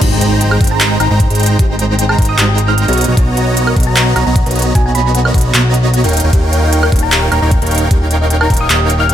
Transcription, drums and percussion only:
0.01 kick loud
0.01 closed hi-hat medium
0.01 crash loud
0.21 closed hi-hat medium
0.41 closed hi-hat medium
0.51 high woodblock medium
0.61 kick loud
0.61 closed hi-hat soft
0.64 closed hi-hat medium
0.67 closed hi-hat medium
0.80 clap loud
0.80 closed hi-hat medium
1.00 closed hi-hat medium
1.00 high woodblock medium
1.20 kick loud
1.20 closed hi-hat medium
1.30 closed hi-hat medium
1.35 closed hi-hat medium
1.40 closed hi-hat medium
1.43 closed hi-hat medium
1.46 closed hi-hat medium
1.59 kick loud
1.59 closed hi-hat medium
1.79 closed hi-hat medium
1.99 closed hi-hat medium
2.09 high woodblock medium
2.18 kick loud
2.18 closed hi-hat soft
2.22 closed hi-hat medium
2.25 closed hi-hat medium
2.38 clap loud
2.38 closed hi-hat medium
2.58 closed hi-hat medium
2.78 closed hi-hat medium
2.88 closed hi-hat soft
2.93 closed hi-hat medium
2.98 closed hi-hat medium
3.01 closed hi-hat medium
3.04 closed hi-hat medium
3.17 kick loud
3.17 closed hi-hat medium
3.37 closed hi-hat medium
3.57 closed hi-hat medium
3.67 high woodblock medium
3.76 kick loud
3.76 closed hi-hat soft
3.80 closed hi-hat medium
3.83 closed hi-hat medium
3.96 clap loud
3.96 closed hi-hat medium
4.16 closed hi-hat medium
4.16 high woodblock medium
4.36 kick loud
4.36 closed hi-hat medium
4.46 closed hi-hat soft
4.51 closed hi-hat medium
4.55 closed hi-hat soft
4.59 closed hi-hat medium
4.62 closed hi-hat medium
4.75 kick loud
4.75 closed hi-hat medium
4.95 closed hi-hat medium
5.15 closed hi-hat medium
5.25 high woodblock medium
5.34 kick loud
5.34 closed hi-hat soft
5.38 closed hi-hat medium
5.41 closed hi-hat medium
5.54 clap loud
5.54 closed hi-hat medium
5.74 closed hi-hat medium
5.94 closed hi-hat medium
6.04 closed hi-hat soft
6.09 closed hi-hat medium
6.13 closed hi-hat soft
6.17 closed hi-hat medium
6.20 closed hi-hat medium
6.33 kick loud
6.33 closed hi-hat medium
6.33 ride soft
6.53 closed hi-hat medium
6.73 closed hi-hat medium
6.83 high woodblock medium
6.92 kick loud
6.92 closed hi-hat soft
6.96 closed hi-hat medium
6.99 closed hi-hat medium
7.12 clap loud
7.12 closed hi-hat medium
7.32 closed hi-hat medium
7.32 high woodblock medium
7.51 kick loud
7.51 closed hi-hat medium
7.62 closed hi-hat soft
7.67 closed hi-hat medium
7.71 closed hi-hat soft
7.75 closed hi-hat medium
7.78 closed hi-hat medium
7.91 kick loud
7.91 closed hi-hat medium
7.91 ride soft
8.11 closed hi-hat medium
8.30 closed hi-hat medium
8.41 high woodblock medium
8.50 kick loud
8.50 closed hi-hat soft
8.54 closed hi-hat medium
8.57 closed hi-hat medium
8.70 clap loud
8.70 closed hi-hat medium
8.90 closed hi-hat medium
9.09 closed hi-hat medium

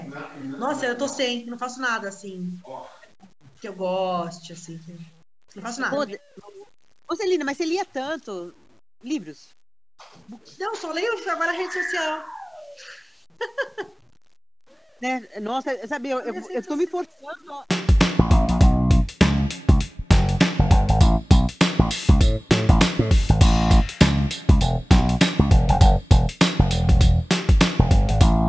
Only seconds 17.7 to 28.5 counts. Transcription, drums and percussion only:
17.71 snare medium
17.71 closed hi-hat medium
17.89 kick loud
17.89 closed hi-hat medium
18.01 snare loud
18.01 closed hi-hat medium
18.31 kick medium
18.31 closed hi-hat medium
18.49 closed hi-hat medium
18.61 kick loud
18.61 closed hi-hat medium
18.91 kick medium
18.91 closed hi-hat medium
19.09 closed hi-hat medium
19.21 snare loud
19.21 closed hi-hat medium
19.50 closed hi-hat medium
19.69 kick medium
19.69 closed hi-hat medium
19.81 closed hi-hat medium
20.10 kick medium
20.10 snare medium
20.10 closed hi-hat medium
20.29 closed hi-hat medium
20.40 snare loud
20.40 closed hi-hat medium
20.71 kick loud
20.71 closed hi-hat medium
20.89 closed hi-hat medium
21.01 kick loud
21.01 closed hi-hat medium
21.01 tambourine medium
21.31 kick medium
21.31 closed hi-hat medium
21.31 tambourine medium
21.49 closed hi-hat medium
21.61 snare loud
21.61 closed hi-hat medium
21.61 tambourine loud
21.91 open hi-hat medium
21.91 tambourine medium
22.09 kick medium
22.09 closed hi-hat medium
22.21 kick medium
22.21 closed hi-hat medium
22.21 tambourine medium
22.51 snare medium
22.51 closed hi-hat medium
22.51 tambourine medium
22.69 kick loud
22.69 closed hi-hat medium
22.81 snare loud
22.81 closed hi-hat medium
22.81 tambourine loud
23.11 kick medium
23.11 open hi-hat medium
23.29 closed hi-hat medium
23.41 kick loud
23.41 closed hi-hat medium
23.41 crash loud
23.41 tambourine medium
23.71 kick medium
23.71 closed hi-hat medium
23.71 tambourine medium
23.89 closed hi-hat medium
24.01 snare loud
24.01 closed hi-hat medium
24.01 tambourine medium
24.31 closed hi-hat medium
24.31 tambourine medium
24.49 kick loud
24.49 closed hi-hat medium
24.61 closed hi-hat medium
24.61 tambourine medium
24.91 kick medium
24.91 snare medium
24.91 closed hi-hat medium
24.91 tambourine medium
25.09 closed hi-hat medium
25.21 snare loud
25.21 closed hi-hat medium
25.21 tambourine loud
25.51 kick loud
25.51 closed hi-hat medium
25.69 closed hi-hat medium
25.81 kick loud
25.81 closed hi-hat medium
25.81 tambourine medium
26.11 kick medium
26.11 closed hi-hat medium
26.11 tambourine medium
26.29 closed hi-hat medium
26.41 snare loud
26.41 closed hi-hat medium
26.41 tambourine loud
26.71 closed hi-hat medium
26.71 tambourine medium
26.89 kick medium
26.89 closed hi-hat medium
27.01 kick medium
27.01 closed hi-hat medium
27.01 tambourine medium
27.31 snare medium
27.31 closed hi-hat medium
27.31 tambourine medium
27.49 kick loud
27.49 closed hi-hat medium
27.61 snare loud
27.61 closed hi-hat medium
27.61 tambourine loud
27.91 kick medium
27.91 closed hi-hat medium
28.09 closed hi-hat medium
28.21 kick loud
28.21 closed hi-hat medium
28.21 tambourine medium

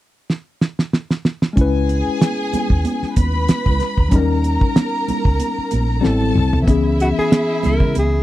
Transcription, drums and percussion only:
0.30 snare medium
0.61 snare medium
0.79 snare medium
0.93 snare medium
1.10 snare medium
1.25 snare medium
1.42 snare medium
1.57 kick loud
1.57 closed hi-hat medium
1.89 closed hi-hat medium
1.89 muted conga soft
2.21 snare loud
2.21 closed hi-hat medium
2.21 high conga medium
2.53 closed hi-hat medium
2.53 muted conga soft
2.53 high conga medium
2.53 low conga medium
2.70 kick medium
2.85 closed hi-hat medium
2.85 muted conga soft
2.85 high conga medium
3.03 snare soft
3.16 kick medium
3.16 closed hi-hat medium
3.16 muted conga soft
3.16 high conga medium
3.49 snare loud
3.49 closed hi-hat medium
3.49 muted conga soft
3.49 high conga medium
3.66 kick medium
3.66 low conga medium
3.80 snare soft
3.80 closed hi-hat medium
3.80 muted conga soft
3.98 kick medium
4.11 kick loud
4.11 closed hi-hat medium
4.44 closed hi-hat medium
4.44 muted conga soft
4.61 kick medium
4.76 snare loud
4.76 closed hi-hat medium
4.76 muted conga soft
4.76 high conga medium
5.08 closed hi-hat medium
5.08 muted conga soft
5.08 high conga medium
5.08 low conga medium
5.25 kick medium
5.39 closed hi-hat medium
5.39 muted conga soft
5.39 high conga medium
5.71 closed hi-hat medium
5.71 high conga medium
6.04 snare medium
6.04 high conga medium
6.20 low conga medium
6.36 mid tom medium
6.53 floor tom medium
6.67 kick medium
6.67 closed hi-hat medium
6.99 closed hi-hat medium
6.99 muted conga soft
7.31 snare medium
7.31 closed hi-hat medium
7.31 muted conga soft
7.31 high conga medium
7.63 closed hi-hat medium
7.63 high conga medium
7.63 low conga medium
7.80 kick medium
7.80 low conga medium
7.94 closed hi-hat medium
7.94 high conga medium

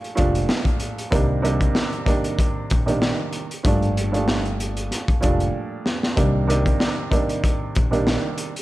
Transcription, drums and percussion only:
0.04 closed hi-hat soft
0.17 kick medium
0.17 closed hi-hat medium
0.35 closed hi-hat medium
0.49 snare loud
0.49 snare medium
0.65 kick medium
0.65 closed hi-hat soft
0.80 closed hi-hat medium
0.98 closed hi-hat medium
1.12 kick loud
1.12 closed hi-hat medium
1.45 closed hi-hat medium
1.61 kick medium
1.61 closed hi-hat medium
1.75 snare loud
1.75 snare medium
1.93 closed hi-hat soft
2.06 kick medium
2.06 closed hi-hat medium
2.24 closed hi-hat medium
2.39 kick medium
2.39 closed hi-hat medium
2.70 kick medium
2.70 closed hi-hat medium
2.88 closed hi-hat soft
3.02 snare loud
3.02 snare medium
3.33 closed hi-hat medium
3.51 closed hi-hat medium
3.65 kick loud
3.65 closed hi-hat medium
3.82 closed hi-hat soft
3.97 closed hi-hat medium
4.14 closed hi-hat medium
4.28 snare loud
4.28 snare medium
4.45 closed hi-hat soft
4.60 closed hi-hat medium
4.77 closed hi-hat medium
4.91 snare soft
4.91 closed hi-hat medium
5.08 kick loud
5.08 closed hi-hat soft
5.23 kick medium
5.23 closed hi-hat medium
5.40 closed hi-hat soft
5.86 snare medium
6.03 snare medium
6.17 kick loud
6.17 closed hi-hat medium
6.50 closed hi-hat medium
6.66 kick medium
6.66 closed hi-hat medium
6.80 snare loud
6.80 snare medium
7.12 kick medium
7.12 closed hi-hat medium
7.29 closed hi-hat medium
7.44 kick medium
7.44 closed hi-hat medium
7.75 kick loud
7.75 closed hi-hat medium
7.93 closed hi-hat soft
8.07 snare loud
8.38 closed hi-hat medium
8.56 closed hi-hat medium

